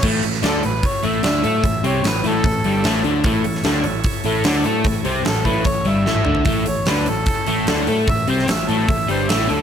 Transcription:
<<
  \new Staff \with { instrumentName = "Harmonica" } { \time 4/4 \key a \mixolydian \tempo 4 = 149 r4 a'8 b'8 cis''8 e''4.~ | e''8 cis''8 b'8 a'2 r8 | r1 | r4 a'8 b'8 cis''8 e''4.~ |
e''8 cis''8 b'8 a'2 r8 | e''8 c''8 e''8 a'8 e''8 c''8 e''8 a'8 | }
  \new Staff \with { instrumentName = "Tonewheel organ" } { \time 4/4 \key a \mixolydian <cis' e' a'>1~ | <cis' e' a'>1 | <e' a' cis''>1~ | <e' a' cis''>1 |
<cis' e' a'>1~ | <cis' e' a'>1 | }
  \new Staff \with { instrumentName = "Overdriven electric guitar" } { \clef bass \time 4/4 \key a \mixolydian <a, a>8 a,8 <d d'>8 a,8 r8 <a, a>8 <d d'>8 <a a'>8 | a,8 <c c'>8 a,8 <a, a>8 a,8 <g, g>8 <a, a>8 <d d'>8 | <a, a>8 a,8 <d d'>8 a,8 r8 <a, a>8 <d d'>8 <a a'>8 | a,8 <c c'>8 a,8 <a, a>8 a,8 <g, g>8 <a, a>8 <d d'>8 |
<a, a>8 a,8 <d d'>8 a,8 r8 <a, a>8 <d d'>8 <a a'>8 | a,8 <c c'>8 a,8 <a, a>8 a,8 <g, g>8 <a, a>8 <d d'>8 | }
  \new Staff \with { instrumentName = "Picked electric bass" } { \clef bass \time 4/4 \key a \mixolydian a,,8 a,,8 d,8 a,,8 r8 a,,8 d,8 a,8 | a,,8 c,8 a,,8 a,,8 a,,8 g,,8 a,,8 d,8 | a,,8 a,,8 d,8 a,,8 r8 a,,8 d,8 a,8 | a,,8 c,8 a,,8 a,,8 a,,8 g,,8 a,,8 d,8 |
a,,8 a,,8 d,8 a,,8 r8 a,,8 d,8 a,8 | a,,8 c,8 a,,8 a,,8 a,,8 g,,8 a,,8 d,8 | }
  \new DrumStaff \with { instrumentName = "Drums" } \drummode { \time 4/4 <cymc bd>8 hho16 sn16 <hho sn>8 hho8 <hho bd>8 hho8 <hho sn>8 hho8 | <hho bd>8 hho8 <hho sn>8 hho8 <hho bd>8 hho8 <hho sn>8 hho8 | <hho bd>8 hho16 sn16 <hho sn>8 hho8 <hho bd>8 hho8 <hho sn>8 hho8 | <hho bd>8 hho8 <hho sn>8 <hho bd>8 <hho bd>8 hho8 sn16 tommh16 toml16 tomfh16 |
<hho bd>8 hho8 <hho sn>8 hho8 <hho bd>8 hho8 <hho sn>8 hho8 | <hho bd>8 hho16 sn16 <hho sn>8 hho8 <hho bd>8 hho8 <hho sn>8 hho8 | }
>>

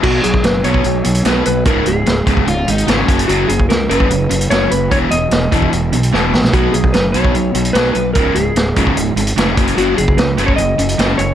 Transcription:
<<
  \new Staff \with { instrumentName = "Electric slide guitar" } { \time 4/4 \key ces \lydian \tempo 4 = 148 ges'8 aes'8 ces''8 des''4. ces''8 ces''8 | bes'8 aes'4. r2 | ges'8 aes'8 bes'8 ces''4. des''8 ces''8 | des''8 ees''4. r2 |
ges'8 aes'8 ces''8 des''4. ces''8 ces''8 | bes'8 aes'4. r2 | ges'8 aes'8 ces''8. des''16 ees''4. des''8 | }
  \new Staff \with { instrumentName = "Electric slide guitar" } { \time 4/4 \key ces \lydian r1 | r2 f'8 ees'8 des'8. r16 | r1 | r1 |
r1 | r1 | r1 | }
  \new Staff \with { instrumentName = "Overdriven electric guitar" } { \clef bass \time 4/4 \key ces \lydian <ces ges ces'>8 <ces ges>8 <ces ges>8 <ces ges ces'>8 <ces ges>8 <ces ges>8 <ces ges ces'>8 <ces ges>8 | <des, aes, des>8 <des, aes,>8 <des, aes,>8 <des, aes, des>8 <des, aes,>8 <des, aes,>8 <des, aes, des>8 <ges, des ges>8 | <ges, des ges>8 <ges, des>8 <ges, des>8 <ges, des ges>8 <ges, des>8 <ges, des>8 <ges, des ges>8 <ges, des>8 | <e, b, e>8 <e, b,>8 <e, b,>8 <e, b, e>8 <e, b,>8 <e, b,>8 <e, b, e>8 <e, b,>8 |
<ces ges ces'>8 <ces ges>8 <ces ges>8 <ces ges ces'>8 <ces ges>8 <ces ges>8 <ces ges ces'>8 <ces ges>8 | <des, aes, des>8 <des, aes,>8 <des, aes,>8 <des, aes, des>8 <des, aes,>8 <des, aes,>8 <des, aes, des>8 <ges, des ges>8 | <ges, des ges>8 <ges, des>8 <ges, des>8 <ges, des ges>8 <ges, des>8 <ges, des>8 <ges, des ges>8 <ges, des>8 | }
  \new Staff \with { instrumentName = "Overdriven electric guitar" } { \clef bass \time 4/4 \key ces \lydian <ces ges ces'>8 <ces ges>8 <ces ges>8 <ces ges ces'>8 <ces ges>8 <ces ges>8 <ces ges ces'>8 <ces ges>8 | <des, aes, des>8 <des, aes,>8 <des, aes,>8 <des, aes, des>8 <des, aes,>8 <des, aes,>8 <des, aes, des>8 <ges, des ges>8 | <ges, des ges>8 <ges, des>8 <ges, des>8 <ges, des ges>8 <ges, des>8 <ges, des>8 <ges, des ges>8 <ges, des>8 | <e, b, e>8 <e, b,>8 <e, b,>8 <e, b, e>8 <e, b,>8 <e, b,>8 <e, b, e>8 <e, b,>8 |
<ces ges ces'>8 <ces ges>8 <ces ges>8 <ces ges ces'>8 <ces ges>8 <ces ges>8 <ces ges ces'>8 <ces ges>8 | <des, aes, des>8 <des, aes,>8 <des, aes,>8 <des, aes, des>8 <des, aes,>8 <des, aes,>8 <des, aes, des>8 <ges, des ges>8 | <ges, des ges>8 <ges, des>8 <ges, des>8 <ges, des ges>8 <ges, des>8 <ges, des>8 <ges, des ges>8 <ges, des>8 | }
  \new Staff \with { instrumentName = "Fingered electric bass" } { \clef bass \time 4/4 \key ces \lydian ces,8 ces,8 ges,,8 ces,8 ces,8 ces,8 ces,8 ces,8 | des,,8 des,,8 des,,8 des,,8 des,,8 aes,,8 aes,,8 ges,,8 | ges,,8 ges,,8 des,8 ges,,8 ges,,8 ges,,8 ges,,8 ges,,8 | e,,8 e,,8 e,,8 e,,8 e,,8 b,,8 e,,8 bes,,8 |
ces,8 ces,8 ges,,8 ces,8 ces,8 ces,8 ces,8 ces,8 | des,,8 des,,8 des,,8 des,,8 des,,8 aes,,8 f,,8 ges,,8 | ges,,8 ges,,8 des,8 ges,,8 ges,,8 ges,,8 ges,,8 ges,,8 | }
  \new DrumStaff \with { instrumentName = "Drums" } \drummode { \time 4/4 <cymc bd>8 hh16 bd16 <hh sn>8 hh16 bd16 hh8 hh16 hh16 <hh sn>8 hh8 | <hh bd>8 hh8 <hh sn>8 <hh bd>16 bd16 hh8 hh16 hh16 <hh sn>8 <hh bd>16 hh16 | hh8 hh16 bd16 <hh sn>8 hh16 bd16 hh8 hh16 hh16 <hh sn>8 hh8 | <hh bd>8 hh8 <hh sn>8 <hh bd>16 bd16 hh8 hh16 hh16 sn8 sn16 sn16 |
<hh bd>8 hh16 bd16 <hh sn>8 hh16 bd16 hh8 hh16 hh16 <hh sn>8 hh8 | <hh bd>8 hh8 <hh sn>8 <hh bd>16 bd16 hh8 hh16 hh16 <hh sn>8 <hh bd>16 hh16 | hh8 hh16 bd16 <hh sn>8 hh16 bd16 hh8 hh16 hh16 <hh sn>8 hh8 | }
>>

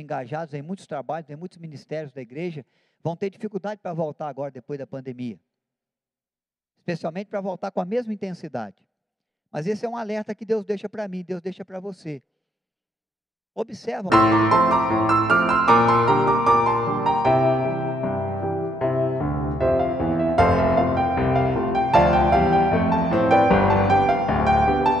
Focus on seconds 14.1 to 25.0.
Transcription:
<<
  \new Staff \with { instrumentName = "Grand piano" } { \time 2/4 \key f \major \tempo 4 = 77 <c''' e'''>16 <bes'' d'''>16 <a'' c'''>16 <bes'' d'''>8 <c''' e'''>16 <d''' f'''>16 <c''' e'''>16 | <bes'' d'''>16 <a'' c'''>16 <g'' bes''>16 <bes'' d'''>16 <bes'' d'''>16 <a'' c'''>8 <g'' bes''>16 | <e'' g''>2~ | <e'' g''>4 <g' c'' e''>16 f''8 e''16 |
<a' c'' f''>16 e''16 f''16 g''8 f''8 g''16 | <d'' f'' a''>16 g''16 f''16 g''8 a''8 <b' d'' g''>16~ | <b' d'' g''>16 a''16 g''16 f''8 g''8 a''16 | }
  \new Staff \with { instrumentName = "Grand piano" } { \clef bass \time 2/4 \key f \major a,8 <f a c'>8 a,8 <f a c'>8 | bes,8 <d g g'>8 bes,8 <d g g'>8 | <c e'>8 <e g g'>8 g,8 <e g g'>8 | <c e'>8 <d, d>8 <f, f>8 <e, e>8 |
<f,, f,>8 <c a f'>8 <c, c>8 <c a f'>8 | <d, f>8 <e, g>8 <f, a>8 <a, c'>8 | <g,, g,>8 <d b g'>8 <d,, d,>8 <d b g'>8 | }
>>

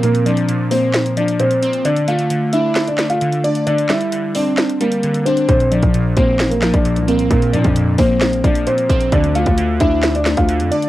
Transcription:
<<
  \new Staff \with { instrumentName = "Felt piano" } { \time 4/4 \key bes \lydian \tempo 4 = 132 <bes bes'>8 <d' d''>4 <c' c''>4 <d' d''>8 <c' c''>4 | <d' d''>8 <f' f''>4 <e' e''>8. <d' d''>8 <f' f''>8. <d' d''>8 | <d' d''>8 <e' e''>4 <d' d''>4 <bes bes'>4 <c' c''>8 | <c' c''>8 <d' d''>4 <c' c''>8. <bes bes'>8 <d' d''>8. <bes bes'>8 |
<bes bes'>8 <d' d''>4 <c' c''>4 <d' d''>8 <c' c''>4 | <d' d''>8 <f' f''>4 <e' e''>8. <d' d''>8 <f' f''>8. <d' d''>8 | }
  \new Staff \with { instrumentName = "Synth keys" } { \clef bass \time 4/4 \key bes \lydian <bes, f c'>8 f8 bes,8 bes4 f8 bes,8 c'8 | d8 a8 d8 d'4 a8 d8 d''8 | d8 g8 d8 c'4 g8 d8 d'8 | bes,8 f8 bes,8 bes4 f8 bes,8 c'8 |
bes,8 f8 bes,8 bes4 f8 bes,8 c'8 | d8 a8 d8 d'4 a8 d8 d''8 | }
  \new Staff \with { instrumentName = "808-style bass" } { \clef bass \time 4/4 \key bes \lydian r1 | r1 | r1 | bes,,8. bes,,8. bes,,8 a,,16. bes,,16. bes,,8 c,8. |
bes,,8 bes,16 f,8. bes,,4 bes,,8 r8 bes,,8 | d,8. d,8. d,4~ d,16 d,8 f,16 r8 | }
  \new DrumStaff \with { instrumentName = "Drums" } \drummode { \time 4/4 hh16 hh16 hh16 hh16 hh8 hho8 <hc hh sn>16 hh16 hh16 hh16 hh16 hh16 hh16 hh16 | hh16 hh16 hh16 hh16 hh8 hh8 <hc hh sn>16 hh16 <hc hh sn>16 hh16 hh16 hh16 hh16 hh16 | hh16 hh16 <hc hh sn>16 hh16 hh8 hho8 <hc hh sn>16 hh16 hh16 hh16 hh16 hh16 hh16 hh16 | <hh bd>16 hh16 hh16 <hh bd>16 hh8 <hh bd>8 <hc hh sn>16 hh16 <hc hh sn>16 <hh bd>16 hh16 hh16 hh16 hh16 |
<hh bd>16 hh16 hh16 <hh bd>16 hh8 <hho bd>8 <hc hh sn>16 hh16 <hh bd>16 hh16 hh16 hh16 <hh bd>16 hh16 | <hh bd>16 hh16 hh16 <hh bd>16 hh8 <hh bd>8 <hc hh sn>16 hh16 <hc hh sn>16 <hh bd>16 hh16 hh16 hh16 hh16 | }
>>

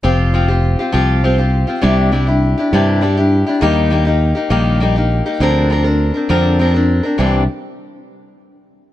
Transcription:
<<
  \new Staff \with { instrumentName = "Steel-string acoustic guitar" } { \time 6/8 \key f \major \tempo 4. = 67 <f c' f' g'>8 <f c' f' g'>16 <c' f' g'>8 <c' f' g'>16 <f c' f' g'>8 <f c' f' g'>16 <c' f' g'>8 <c' f' g'>16 | <c g d' e' g'>8 <g d' e' g'>16 <d' e' g'>8 <d' e' g'>16 <c g d' e' g'>8 <g d' e' g'>16 <d' e' g'>8 <d' e' g'>16 | <ees g bes ees' g'>8 <g bes ees' g'>16 <bes ees' g'>8 <bes ees' g'>16 <ees g bes ees' g'>8 <g bes ees' g'>16 <bes ees' g'>8 <bes ees' g'>16 | <d f c' d' bes'>8 <f c' d' bes'>16 <c' d' bes'>8 <c' d' bes'>16 <d f c' d' bes'>8 <f c' d' bes'>16 <c' d' bes'>8 <c' d' bes'>16 |
<c e g c' d' g'>8 r2 r8 | }
  \new Staff \with { instrumentName = "Fingered electric bass" } { \clef bass \time 6/8 \key f \major f,,4. c,4. | c,4. g,4. | ees,4. bes,,4. | d,4. f,4. |
c,8 r2 r8 | }
>>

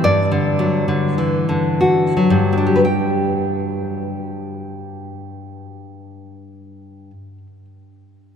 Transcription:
\new Staff \with { instrumentName = "Nylon-string guitar" } { \clef bass \time 3/4 \key d \mixolydian \tempo 4 = 65 << { d''4. r4. | <g, d' g' b' g''>2.~ | <g, d' g' b' g''>2. | } \\ { \tuplet 3/2 { g,8 d8 fis8 d8 e8 d8 fis'8 fis8 c'8 } | r2. | r2. | } >> }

